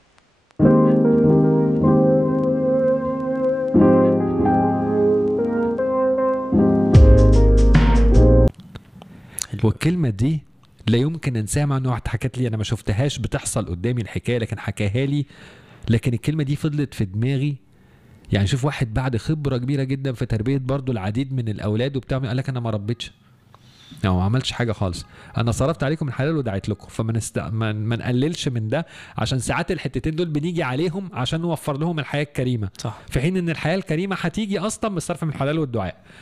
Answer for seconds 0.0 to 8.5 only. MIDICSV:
0, 0, Header, 1, 5, 480
1, 0, Start_track
1, 0, Key_signature, -4, "major"
1, 0, Tempo, 789474
1, 384, Time_signature, 4, 2, 24, 8
1, 5155, End_track
2, 0, Start_track
2, 0, Title_t, "Soft synth lead"
2, 0, Program_c, 0, 80
2, 393, Note_on_c, 0, 72, 99
2, 605, Note_off_c, 0, 72, 0
2, 633, Note_on_c, 0, 70, 76
2, 845, Note_off_c, 0, 70, 0
2, 874, Note_on_c, 0, 70, 88
2, 1085, Note_off_c, 0, 70, 0
2, 1114, Note_on_c, 0, 72, 82
2, 2285, Note_off_c, 0, 72, 0
2, 2313, Note_on_c, 0, 72, 109
2, 2525, Note_off_c, 0, 72, 0
2, 2552, Note_on_c, 0, 68, 89
2, 3274, Note_on_c, 0, 70, 79
2, 3283, Note_off_c, 0, 68, 0
2, 3486, Note_off_c, 0, 70, 0
2, 3516, Note_on_c, 0, 72, 77
2, 3727, Note_off_c, 0, 72, 0
2, 3755, Note_on_c, 0, 72, 74
2, 3966, Note_off_c, 0, 72, 0
2, 4234, Note_on_c, 0, 72, 98
2, 4446, Note_off_c, 0, 72, 0
2, 4471, Note_on_c, 0, 70, 80
2, 4684, Note_off_c, 0, 70, 0
2, 4712, Note_on_c, 0, 70, 86
2, 4925, Note_off_c, 0, 70, 0
2, 4954, Note_on_c, 0, 72, 82
2, 5155, Note_off_c, 0, 72, 0
2, 5155, End_track
3, 0, Start_track
3, 0, Title_t, "Felt piano"
3, 0, Program_c, 1, 0
3, 361, Note_on_c, 1, 51, 81
3, 371, Note_on_c, 1, 56, 74
3, 381, Note_on_c, 1, 58, 77
3, 391, Note_on_c, 1, 60, 76
3, 402, Note_on_c, 1, 67, 83
3, 504, Control_c, 1, 64, 127
3, 650, Note_off_c, 1, 51, 0
3, 655, Note_off_c, 1, 56, 0
3, 660, Note_off_c, 1, 58, 0
3, 665, Note_off_c, 1, 60, 0
3, 670, Note_off_c, 1, 67, 0
3, 749, Note_on_c, 1, 51, 68
3, 758, Note_on_c, 1, 56, 54
3, 769, Note_on_c, 1, 58, 55
3, 780, Note_on_c, 1, 60, 58
3, 789, Note_on_c, 1, 67, 71
3, 1023, Note_off_c, 1, 51, 0
3, 1028, Note_off_c, 1, 56, 0
3, 1033, Note_off_c, 1, 58, 0
3, 1039, Note_off_c, 1, 60, 0
3, 1044, Note_off_c, 1, 67, 0
3, 1097, Note_on_c, 1, 51, 63
3, 1107, Note_on_c, 1, 56, 51
3, 1118, Note_on_c, 1, 58, 56
3, 1127, Note_on_c, 1, 60, 56
3, 1139, Note_on_c, 1, 67, 70
3, 1826, Note_off_c, 1, 51, 0
3, 1831, Note_off_c, 1, 56, 0
3, 1837, Note_off_c, 1, 58, 0
3, 1841, Note_off_c, 1, 60, 0
3, 1847, Note_off_c, 1, 67, 0
3, 2275, Note_on_c, 1, 44, 82
3, 2284, Note_on_c, 1, 53, 83
3, 2292, Note_on_c, 1, 56, 70
3, 2301, Note_on_c, 1, 60, 76
3, 2309, Note_on_c, 1, 63, 75
3, 2313, Control_c, 1, 64, 0
3, 2317, Note_on_c, 1, 67, 97
3, 2436, Control_c, 1, 64, 127
3, 2567, Note_off_c, 1, 44, 0
3, 2571, Note_off_c, 1, 53, 0
3, 2575, Note_off_c, 1, 56, 0
3, 2580, Note_off_c, 1, 60, 0
3, 2584, Note_off_c, 1, 63, 0
3, 2588, Note_off_c, 1, 67, 0
3, 2665, Note_on_c, 1, 44, 61
3, 2672, Note_on_c, 1, 53, 65
3, 2682, Note_on_c, 1, 56, 61
3, 2689, Note_on_c, 1, 60, 61
3, 2697, Note_on_c, 1, 63, 57
3, 2707, Note_on_c, 1, 79, 78
3, 3399, Note_off_c, 1, 44, 0
3, 3403, Note_off_c, 1, 53, 0
3, 3407, Note_off_c, 1, 56, 0
3, 3411, Note_off_c, 1, 60, 0
3, 3415, Note_off_c, 1, 63, 0
3, 3420, Note_off_c, 1, 79, 0
3, 3964, Note_on_c, 1, 44, 61
3, 3972, Note_on_c, 1, 53, 61
3, 3981, Note_on_c, 1, 56, 56
3, 3988, Note_on_c, 1, 60, 60
3, 3997, Note_on_c, 1, 63, 59
3, 4004, Note_on_c, 1, 67, 72
3, 4166, Note_off_c, 1, 44, 0
3, 4169, Note_off_c, 1, 53, 0
3, 4174, Note_off_c, 1, 56, 0
3, 4178, Note_off_c, 1, 60, 0
3, 4182, Note_off_c, 1, 63, 0
3, 4186, Note_off_c, 1, 67, 0
3, 4213, Note_on_c, 1, 67, 84
3, 4222, Note_on_c, 1, 58, 84
3, 4232, Control_c, 1, 64, 0
3, 4232, Note_on_c, 1, 60, 70
3, 4244, Note_on_c, 1, 63, 73
3, 4254, Note_on_c, 1, 68, 93
3, 4345, Control_c, 1, 64, 127
3, 4773, Note_off_c, 1, 67, 0
3, 4778, Note_off_c, 1, 58, 0
3, 4783, Note_off_c, 1, 60, 0
3, 4788, Note_off_c, 1, 63, 0
3, 4794, Note_off_c, 1, 68, 0
3, 4935, Note_on_c, 1, 67, 65
3, 4944, Note_on_c, 1, 58, 59
3, 4954, Note_on_c, 1, 59, 43
3, 4966, Note_on_c, 1, 63, 59
3, 4975, Note_on_c, 1, 68, 69
3, 4995, Note_on_c, 1, 60, 53
3, 4996, Note_off_c, 1, 59, 0
3, 5155, Note_off_c, 1, 58, 0
3, 5155, Note_off_c, 1, 60, 0
3, 5155, Note_off_c, 1, 63, 0
3, 5155, Note_off_c, 1, 67, 0
3, 5155, Note_off_c, 1, 68, 0
3, 5155, End_track
4, 0, Start_track
4, 0, Title_t, "Upright bass"
4, 0, Program_c, 2, 32
4, 4227, Note_on_c, 2, 32, 96
4, 4921, Note_off_c, 2, 32, 0
4, 4950, Note_on_c, 2, 34, 84
4, 5155, Note_off_c, 2, 34, 0
4, 5155, End_track
5, 0, Start_track
5, 0, Title_t, "Drums"
5, 4223, Note_on_c, 9, 42, 70
5, 4223, Note_on_c, 9, 82, 72
5, 4225, Note_on_c, 9, 36, 109
5, 4284, Note_off_c, 9, 42, 0
5, 4284, Note_off_c, 9, 82, 0
5, 4286, Note_off_c, 9, 36, 0
5, 4364, Note_on_c, 9, 82, 42
5, 4425, Note_off_c, 9, 82, 0
5, 4456, Note_on_c, 9, 82, 44
5, 4517, Note_off_c, 9, 82, 0
5, 4607, Note_on_c, 9, 82, 48
5, 4668, Note_off_c, 9, 82, 0
5, 4709, Note_on_c, 9, 42, 58
5, 4709, Note_on_c, 9, 82, 59
5, 4712, Note_on_c, 9, 38, 107
5, 4769, Note_off_c, 9, 42, 0
5, 4769, Note_off_c, 9, 82, 0
5, 4773, Note_off_c, 9, 38, 0
5, 4835, Note_on_c, 9, 82, 51
5, 4895, Note_off_c, 9, 82, 0
5, 4950, Note_on_c, 9, 82, 39
5, 5011, Note_off_c, 9, 82, 0
5, 5155, End_track
0, 0, End_of_file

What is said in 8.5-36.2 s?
والكلمة دي لا يمكن انساها مع إنه حكت لي أنا ما شفتهاش بتحصل قدامي الحكاية لكن حكاها لي. لكن الكلمة دي فضلت في دماغي. يعني شوف واحد بعد خبرة كبيرة جدا في تربية برضو العديد من الأولاد وبتاع قال لك أنا ما ربيتش. يعني ما عملتش حاجة خالص. أنا صرفت عليكم الحلال ودعيت لكم. فما نست... ما... ما نقللش من ده. عشان ساعات الحتتين دول بنيجي عليهم عشان نوفر لهم الحياة الكريمة. صح. في حين إن الحياة الكريمة هتيجي أصلا بالصرف من الحلال والدعاء.